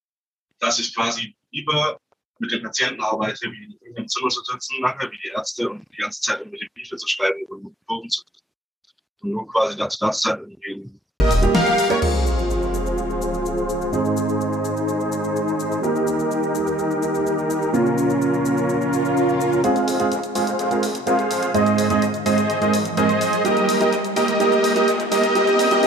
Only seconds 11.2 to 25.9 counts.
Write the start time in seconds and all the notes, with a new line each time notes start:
11.20 G4 A#4 D#5
11.31 D#1, open hi-hat, shaker
11.42 G3 A#3 D#4 G4, closed hi-hat, shaker
11.55 G4 A#4 F5, snare, closed hi-hat, ride, shaker
11.66 closed hi-hat, shaker
11.78 open hi-hat, shaker
11.90 G3 A#3 D#4 G4 A#4 C#5, closed hi-hat, shaker
12.01 G#3 C4 F4 G#4 C5, crash, sub drop, shaker
12.15 shaker
12.27 shaker
12.38 shaker
12.50 shaker
12.62 shaker
12.74 shaker
12.86 shaker
12.98 shaker
13.10 shaker
13.22 shaker
13.34 shaker
13.46 shaker
13.58 shaker
13.69 shaker
13.81 shaker
13.91 G#2 G#3 C4 D#4 G#4 C5, shaker
14.05 shaker
14.17 shaker
14.29 shaker
14.41 shaker
14.53 shaker
14.65 shaker
14.77 shaker
14.89 shaker
15.00 shaker
15.12 shaker
15.24 shaker
15.36 shaker
15.48 shaker
15.60 shaker
15.72 shaker
15.82 G3 A#3 D#4 G4 A#4, shaker
15.96 shaker
16.07 shaker
16.19 shaker
16.31 shaker
16.43 shaker
16.55 shaker
16.67 shaker
16.79 shaker
16.91 shaker
17.03 shaker
17.15 shaker
17.27 shaker
17.38 shaker
17.50 shaker
17.62 shaker
17.72 A#2 F3 A#3 C#4 F4 A#4, shaker
17.86 shaker
17.98 shaker
18.10 shaker
18.22 shaker
18.34 shaker
18.46 shaker
18.58 shaker
18.69 swell, shaker
18.81 shaker
18.93 shaker
19.05 shaker
19.17 shaker
19.29 shaker
19.41 shaker
19.53 shaker
19.63 F1 G#3 C4 F4 G#4 F5, closed hi-hat, riser, shaker
19.76 closed hi-hat, shaker
19.88 F1, open hi-hat, shaker
19.99 G#3 C4 F4 G#4 C5 F5, closed hi-hat, shaker
20.12 F1, closed hi-hat, shaker
20.23 closed hi-hat, shaker
20.35 F1 G#3 C4 F4 G#4 C5 F5, open hi-hat, shaker
20.47 closed hi-hat, shaker
20.59 F1, closed hi-hat, shaker
20.70 G#3 C4 F4 G#4 A#4 C5 F5, closed hi-hat, shaker
20.83 F1, open hi-hat, shaker
20.95 closed hi-hat, shaker
21.06 C2 G#3 C4 F4 G#4 A#4 C5 F5, closed hi-hat, shaker
21.19 closed hi-hat, shaker
21.31 F2, open hi-hat, shaker
21.43 closed hi-hat, shaker
21.54 G#1 G#2 G#3 C4 D#4 G#4 C5 D#5, closed hi-hat, shaker
21.66 closed hi-hat, shaker
21.78 G#1, open hi-hat, shaker
21.90 G#2 G#3 C4 D#4 G#4 C5 D#5, closed hi-hat, shaker
22.02 G#1, closed hi-hat, shaker
22.14 closed hi-hat, shaker
22.25 G#1 G#2 G#3 C4 D#4 G#4 C5 D#5, open hi-hat, shaker
22.38 closed hi-hat, shaker
22.50 G#1, closed hi-hat, shaker
22.61 G#2 G#3 C4 D#4 G#4 A#4 C5 D#5, closed hi-hat, shaker
22.74 G#1, open hi-hat, shaker
22.85 closed hi-hat, shaker
22.97 D#2 G#2 G#3 C4 D#4 G#4 A#4 C5 D#5, closed hi-hat, shaker
23.09 closed hi-hat, shaker
23.21 G#2, open hi-hat, shaker
23.33 closed hi-hat, shaker
23.44 D#1 G3 A#3 D#4 G4 A#4 D#5, closed hi-hat, shaker
23.57 closed hi-hat, shaker
23.69 D#1, open hi-hat, shaker
23.80 G3 A#3 D#4 G4 A#4 D#5, closed hi-hat, shaker
23.93 D#1, closed hi-hat, shaker
24.04 closed hi-hat, shaker
24.16 D#1 G3 A#3 D#4 G4 A#4 D#5, open hi-hat, shaker
24.28 closed hi-hat, shaker
24.40 D#1 G3 A#3 D#4 G4 A#4 D#5, closed hi-hat, shaker
24.52 closed hi-hat, shaker
24.64 D#1, open hi-hat, shaker
24.75 G3 A#3 D#4 G4 A#4 D#5, closed hi-hat, shaker
24.88 A#1, closed hi-hat, shaker
25.00 closed hi-hat, shaker
25.11 D#2 G3 A#3 D#4 G4 A#4 D#5, open hi-hat, shaker
25.24 closed hi-hat, shaker
25.35 A#1 G3 A#3 D#4 G4 A#4 D#5, closed hi-hat, shaker
25.47 closed hi-hat, shaker
25.59 A#1, open hi-hat, shaker
25.71 G3 A#3 D#4 G4 A#4 D#5, closed hi-hat, shaker
25.82 A#1 G3 A#3 D#4 G4 A#4 D#5, closed hi-hat, shaker